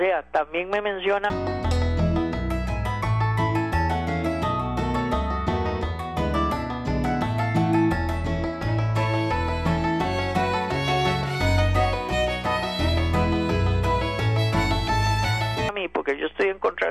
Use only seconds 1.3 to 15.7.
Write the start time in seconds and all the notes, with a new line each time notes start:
Already playing: F#3 B3 B4
1.30 F#1 B3 D#4 F#4
1.47 F#4
1.63 E1 E2 A3
1.71 B3
1.82 E4
1.97 E3 G#3 B3 E4
2.15 B3 E4
2.32 B1 F#2 E4
2.50 E4 E5
2.67 G#2 E4 G#5
2.85 B3 B5
3.02 A1 A2 A3 C#6
3.20 A4
3.37 E3 A3 C#4 E4 B5
3.55 C#4 E4 A4 G#5
3.72 E2 C#4 A5
3.90 A3 F#5
4.07 E3 A3 C#4 E4 F5
4.23 C#4 E4 E5
4.42 B1 B2 A3 D#5
4.59 F#4
4.77 D#3 A3 B3 F#4 A4
4.94 A4 C#5
5.11 C#2 F#2 A3 D#5
5.30 F#4
5.47 D#2 D#3 A3 B3 F#4
5.66 D#4
5.81 E2 B3
5.99 F#4
6.16 D2 D3 G#3 B3 E4 B4
6.34 E4 D5
6.51 C#2 B2 D4 E5
6.70 B3
6.85 B1 D3 G#3 B3 D4 E4
7.04 E4 F#5
7.21 A1 A2 A3 E5
7.38 A4 F5
7.54 E3 A3 C#4 E4 F#5
7.73 A4 G#5
7.91 E1 E2 C#4 A5
8.09 A3 E5
8.24 E3 A3 C#4 E4
8.44 C#4 E4
8.61 A1 A2 C#4 E4
8.79 E4
8.95 E3 A3 C#4 E4 A4 C#5 A5
9.14 A3
9.30 E1 E2 A4 B4
9.48 E4
9.58 D4
9.65 E3 A3 C#4 E4 A4 C#5 A5
9.84 A4
9.99 F#1 F#2 A3 F#4 C#5
10.19 C#4
10.35 F#3 A3 C#4 F#4 B4 C#5 F#5
10.53 A4
10.70 C#2 C#3 E4 F#4 C#5
10.88 A3 F#4
11.04 F#3 A3 C#4 F#4 A4 C#5 E5 F#5
11.23 C#4 F#4 F#5
11.40 F#1 F#2 B3 D#4
11.58 D#4 D#5
11.74 F#3 B3 D#4 F#4 C#5 D#5 B5
11.92 B3 B4
12.09 B1 F#3 F#4 D#5
12.28 D#4 C#5
12.44 F#3 B3 D#4 F#4 A4 D#5 B5
12.63 F#4 E5
12.79 E1 E2 E3 E4
12.97 B3 C#5
13.13 E3 G#3 B3 E4 B4 G#5
13.32 B3
13.49 B1 F#2 E4 G#4
13.66 B3
13.83 G#2 B3 E4 B4 G#5
14.01 E4 C#5
14.18 A1 A2 C#4 A4
14.36 E4 E5
14.52 F#1 E3 A3 C#4 E4 A4 C#5 F#5 A5
14.71 A3 C#4 E4 E5
14.88 G#1 G#2 A4 A5
15.06 E4
15.22 A1 A2 A3 C#4 E4 C#5 F#5 A5
15.41 A4 E5
15.57 B1 B2 A3 A4 D#5